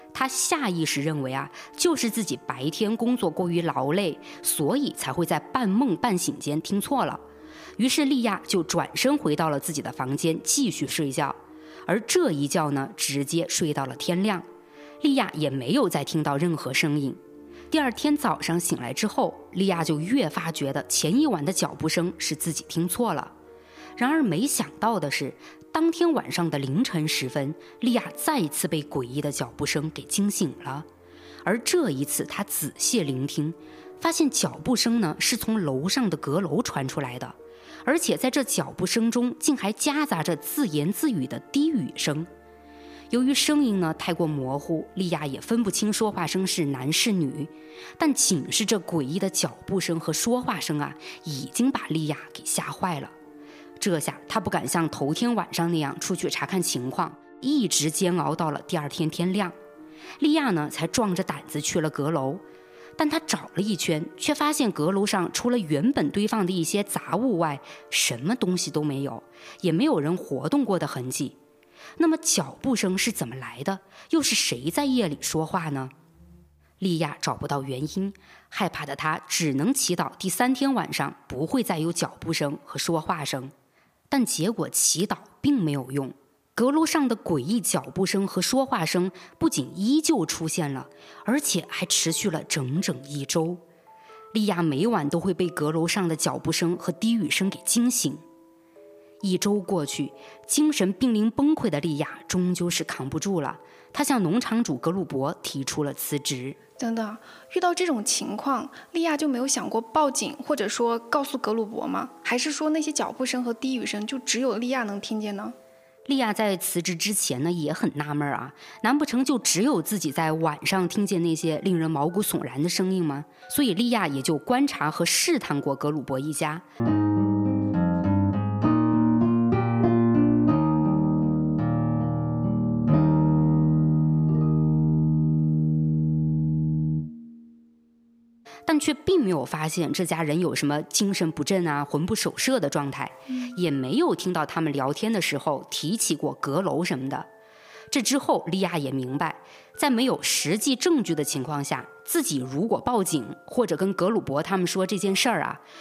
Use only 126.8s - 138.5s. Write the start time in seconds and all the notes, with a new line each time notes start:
Already playing: G3
126.85 G#2 D#4
127.16 G3
127.45 C4
127.74 F2
128.04 G2
128.33 G#2
128.62 A#2 D#4
128.92 A#3
129.21 F4
129.52 A#2 G4
129.83 F4
130.14 D4
130.47 D#2 D#4
130.85 G3
131.22 A#3
131.58 A#2
132.00 A#3
132.44 G3
132.87 D#2 D#3 G3
132.93 A#3 D#4
134.29 G4
134.34 A#4
134.41 D#5